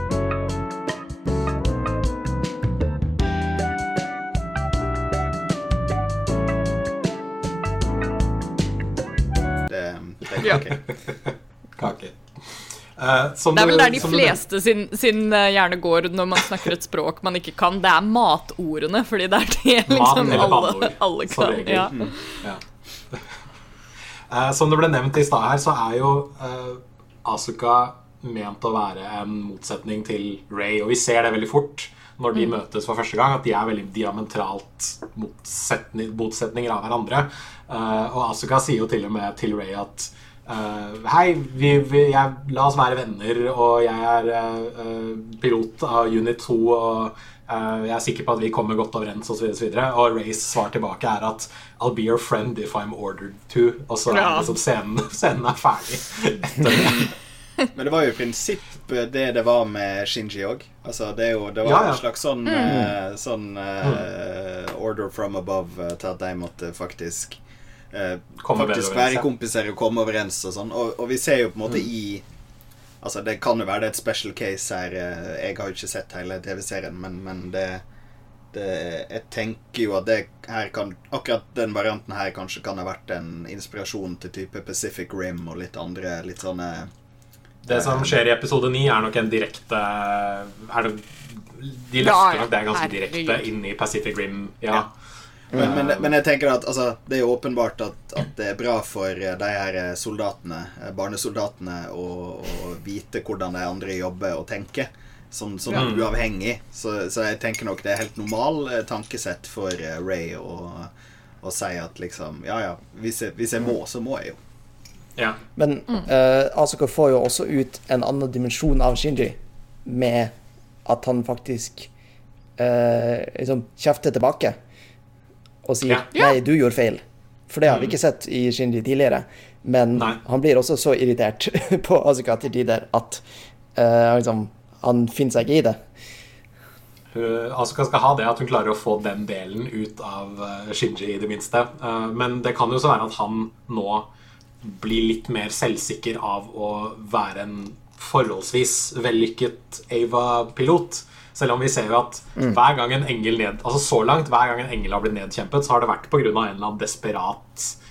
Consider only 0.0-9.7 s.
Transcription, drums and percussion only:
0.11 closed hi-hat medium
0.11 muted conga soft
0.11 low conga medium
0.49 closed hi-hat medium
0.49 muted conga soft
0.49 high conga soft
0.71 closed hi-hat soft
0.87 cross-stick loud
0.87 closed hi-hat medium
0.87 muted conga soft
1.10 closed hi-hat soft
1.26 cross-stick soft
1.26 open hi-hat soft
1.26 muted conga soft
1.26 high conga medium
1.49 closed hi-hat soft
1.65 kick medium
1.65 closed hi-hat medium
1.65 muted conga soft
1.65 low conga medium
1.87 closed hi-hat soft
2.04 kick medium
2.04 closed hi-hat medium
2.25 closed hi-hat soft
2.25 high conga medium
2.42 snare medium
2.42 muted conga soft
2.63 high tom medium
2.63 high conga medium
2.81 mid tom medium
2.81 muted conga soft
2.81 low conga medium
3.02 floor tom medium
3.19 kick loud
3.19 crash medium
3.19 low conga medium
3.42 closed hi-hat soft
3.57 closed hi-hat medium
3.57 muted conga soft
3.57 high conga soft
3.78 closed hi-hat soft
3.96 snare medium
3.96 closed hi-hat medium
3.96 muted conga soft
4.34 kick medium
4.34 closed hi-hat medium
4.34 muted conga soft
4.34 high conga medium
4.57 closed hi-hat soft
4.73 kick medium
4.73 closed hi-hat medium
4.73 muted conga soft
4.73 low conga medium
4.95 closed hi-hat soft
5.12 closed hi-hat medium
5.12 muted conga soft
5.33 closed hi-hat soft
5.33 high conga medium
5.49 snare loud
5.49 closed hi-hat medium
5.49 muted conga soft
5.70 kick loud
5.70 closed hi-hat soft
5.70 high conga medium
5.88 closed hi-hat medium
5.88 muted conga soft
5.88 low conga medium
6.10 closed hi-hat soft
6.27 closed hi-hat medium
6.27 muted conga soft
6.27 low conga medium
6.48 closed hi-hat soft
6.66 closed hi-hat medium
6.66 muted conga soft
6.66 high conga soft
6.85 closed hi-hat soft
7.04 snare medium
7.04 closed hi-hat medium
7.04 muted conga soft
7.43 snare soft
7.43 closed hi-hat medium
7.43 muted conga soft
7.43 high conga medium
7.65 closed hi-hat soft
7.81 kick medium
7.81 closed hi-hat loud
7.81 muted conga soft
7.81 low conga medium
8.04 closed hi-hat soft
8.20 kick medium
8.20 closed hi-hat medium
8.42 closed hi-hat soft
8.42 high conga medium
8.58 snare loud
8.58 closed hi-hat medium
8.81 high conga medium
8.97 closed hi-hat medium
8.97 muted conga soft
8.97 low conga medium
9.18 kick medium
9.18 closed hi-hat soft
9.35 kick loud
9.35 closed hi-hat medium
9.35 muted conga soft
9.35 low conga medium
9.35 shaker medium
9.57 shaker soft

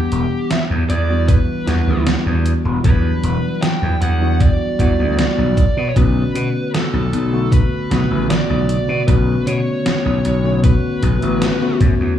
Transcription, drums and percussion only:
0.12 closed hi-hat medium
0.51 snare loud
0.51 closed hi-hat medium
0.90 closed hi-hat medium
1.28 kick loud
1.28 closed hi-hat medium
1.68 snare medium
1.68 closed hi-hat medium
2.07 snare loud
2.07 closed hi-hat medium
2.46 closed hi-hat medium
2.84 kick loud
2.84 closed hi-hat medium
3.24 closed hi-hat medium
3.62 snare loud
3.62 closed hi-hat medium
4.02 closed hi-hat medium
4.40 kick loud
4.40 closed hi-hat medium
4.79 kick medium
4.79 closed hi-hat medium
5.19 snare loud
5.19 closed hi-hat medium
5.57 kick loud
5.57 closed hi-hat medium
5.96 kick loud
5.96 closed hi-hat medium
6.35 closed hi-hat medium
6.75 snare loud
6.75 closed hi-hat medium
7.13 closed hi-hat medium
7.52 kick loud
7.52 closed hi-hat medium
7.91 snare medium
7.91 closed hi-hat medium
8.30 snare loud
8.30 closed hi-hat medium
8.69 closed hi-hat medium
9.08 kick loud
9.08 closed hi-hat medium
9.47 closed hi-hat medium
9.86 snare loud
9.86 closed hi-hat medium
10.25 closed hi-hat medium
10.64 kick loud
10.64 closed hi-hat medium
11.03 kick medium
11.03 closed hi-hat medium
11.22 closed hi-hat soft
11.42 snare loud
11.42 closed hi-hat medium
11.80 kick loud
11.80 closed hi-hat medium

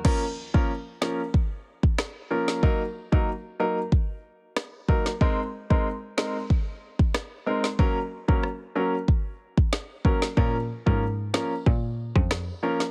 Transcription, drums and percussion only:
0.05 kick loud
0.05 crash medium
0.54 kick medium
1.02 snare loud
1.34 kick loud
1.83 kick loud
1.98 cross-stick loud
1.98 snare loud
2.48 snare medium
2.63 kick loud
3.12 kick medium
3.92 kick loud
4.57 cross-stick loud
4.57 snare loud
4.88 kick medium
5.06 snare medium
5.21 kick loud
5.70 kick medium
6.18 snare loud
6.50 kick loud
6.99 kick medium
7.14 cross-stick loud
7.14 snare loud
7.64 snare medium
7.79 kick loud
8.28 kick medium
8.43 cross-stick medium
9.08 kick loud
9.57 kick loud
9.73 snare loud
10.05 kick medium
10.22 snare medium
10.37 kick loud
10.87 kick medium
11.34 snare loud
11.66 kick loud
12.16 kick loud
12.31 cross-stick loud
12.31 snare loud
12.80 snare medium

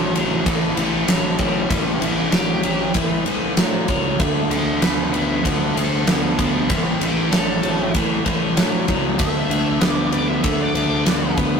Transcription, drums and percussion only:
0.16 ride medium
0.46 kick loud
0.46 ride medium
0.77 ride medium
1.08 snare loud
1.08 ride loud
1.39 kick medium
1.39 ride medium
1.71 kick loud
1.71 ride medium
2.02 ride medium
2.32 snare medium
2.32 ride medium
2.63 ride medium
2.94 kick medium
2.94 ride medium
3.26 ride medium
3.57 snare loud
3.57 ride medium
3.88 kick medium
3.88 ride medium
4.20 kick loud
4.20 ride medium
4.51 ride medium
4.82 snare medium
4.82 ride medium
5.14 ride medium
5.45 kick medium
5.45 ride medium
5.77 ride medium
6.07 snare loud
6.07 ride loud
6.39 kick medium
6.39 ride medium
6.70 kick loud
6.70 ride loud
7.01 ride medium
7.32 snare loud
7.32 ride medium
7.63 ride medium
7.94 kick loud
7.94 ride medium
8.26 kick medium
8.26 ride medium
8.57 snare loud
8.57 ride medium
8.88 kick medium
8.88 ride medium
9.19 kick loud
9.19 ride medium
9.51 ride medium
9.81 snare loud
9.81 ride medium
10.12 ride medium
10.44 kick loud
10.44 ride medium
10.75 ride medium
11.06 snare loud
11.06 ride medium
11.37 kick medium
11.37 ride medium

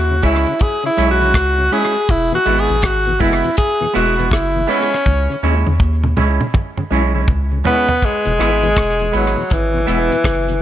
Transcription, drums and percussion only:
0.22 kick medium
0.22 closed hi-hat medium
0.47 closed hi-hat soft
0.59 kick loud
0.59 closed hi-hat medium
0.98 closed hi-hat medium
1.22 closed hi-hat medium
1.34 kick loud
1.34 cross-stick loud
1.34 closed hi-hat medium
1.73 open hi-hat medium
1.95 closed hi-hat medium
2.09 kick loud
2.09 closed hi-hat medium
2.46 closed hi-hat medium
2.69 closed hi-hat medium
2.82 kick loud
2.82 cross-stick loud
2.82 closed hi-hat loud
3.20 kick medium
3.20 closed hi-hat medium
3.44 closed hi-hat soft
3.57 kick loud
3.57 closed hi-hat medium
3.95 closed hi-hat medium
4.19 closed hi-hat soft
4.31 kick loud
4.31 cross-stick loud
4.31 closed hi-hat medium
4.70 open hi-hat medium
4.93 cross-stick medium
4.93 closed hi-hat soft
5.06 kick loud
5.06 high tom medium
5.67 high tom medium
5.80 kick loud
6.04 mid tom medium
6.17 mid tom medium
6.41 mid tom medium
6.54 kick loud
6.54 mid tom medium
6.77 mid tom medium
7.28 kick loud
7.28 floor tom loud
7.65 floor tom loud
7.89 floor tom medium
8.02 kick medium
8.02 closed hi-hat medium
8.25 closed hi-hat medium
8.40 cross-stick medium
8.40 closed hi-hat medium
8.63 closed hi-hat soft
8.76 kick loud
8.76 cross-stick loud
8.76 closed hi-hat loud
9.00 closed hi-hat medium
9.13 closed hi-hat medium
9.50 kick loud
9.50 closed hi-hat medium
9.88 closed hi-hat medium
10.12 closed hi-hat medium
10.24 kick loud
10.24 cross-stick loud
10.24 closed hi-hat medium
10.48 closed hi-hat soft

